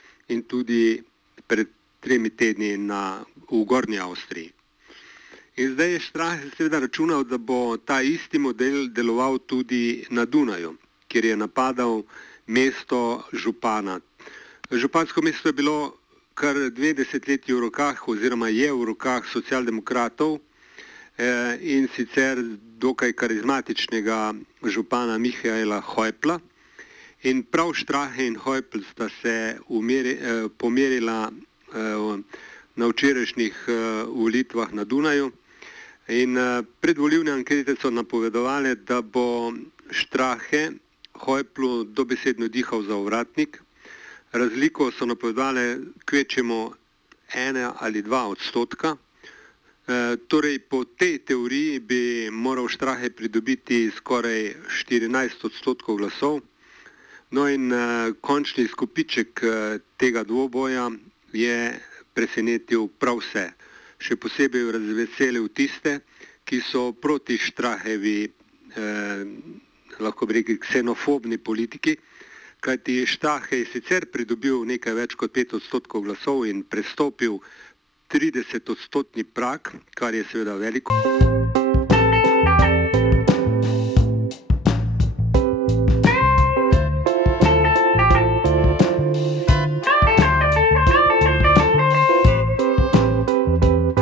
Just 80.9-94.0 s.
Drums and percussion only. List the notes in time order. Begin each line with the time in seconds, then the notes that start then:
81.21 kick, closed hi-hat
81.55 closed hi-hat
81.74 kick
81.90 snare, closed hi-hat
82.25 snare, closed hi-hat
82.59 kick, closed hi-hat
82.94 closed hi-hat
83.12 kick
83.28 snare, closed hi-hat
83.62 snare, open hi-hat
83.97 kick, closed hi-hat
84.31 closed hi-hat
84.50 kick
84.66 snare, closed hi-hat
85.00 kick, closed hi-hat
85.34 kick, closed hi-hat
85.69 closed hi-hat
85.88 kick, snare
86.03 snare, closed hi-hat
86.38 kick, closed hi-hat
86.72 kick, closed hi-hat
87.07 closed hi-hat
87.26 kick
87.41 snare, closed hi-hat
87.76 closed hi-hat
88.11 kick, closed hi-hat
88.45 closed hi-hat
88.64 kick
88.79 snare, closed hi-hat
89.14 open hi-hat
89.48 kick, closed hi-hat
89.83 closed hi-hat
90.02 kick
90.17 snare, closed hi-hat
90.52 closed hi-hat
90.87 kick, closed hi-hat
91.21 closed hi-hat
91.40 kick
91.56 snare, closed hi-hat
91.90 open hi-hat
92.24 kick, closed hi-hat
92.59 closed hi-hat
92.78 kick
92.93 snare, closed hi-hat
93.28 closed hi-hat
93.63 kick, closed hi-hat
93.97 closed hi-hat